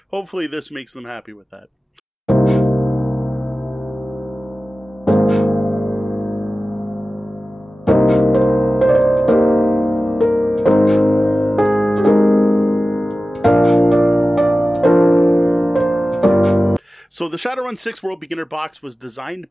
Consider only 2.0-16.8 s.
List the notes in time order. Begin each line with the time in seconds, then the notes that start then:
2.28 C2 C3 A#3 D#4 C5
5.07 G#1 G#2 A#3 G#4 C5
7.87 C2 C3 A#3 D#4 G4 A#4 C5 D#5
8.34 C5
8.81 C5
8.89 D5
8.95 C5
9.28 A#3 D#4 G4 A#4 C5
10.20 A#4
10.65 G#1 G#2 G#3 C4 D#4 A#4 C5
11.58 G#4
11.98 G4
12.05 G#3 C4 D#4 G#4 A#4
13.44 A#1 A#2 F3 D4 A#4 D5 F5
13.91 D5
14.37 D5
14.83 F3 D4 F4 A#4 C5
15.75 C5
16.23 G1 G2 G3 F4 A#4 D5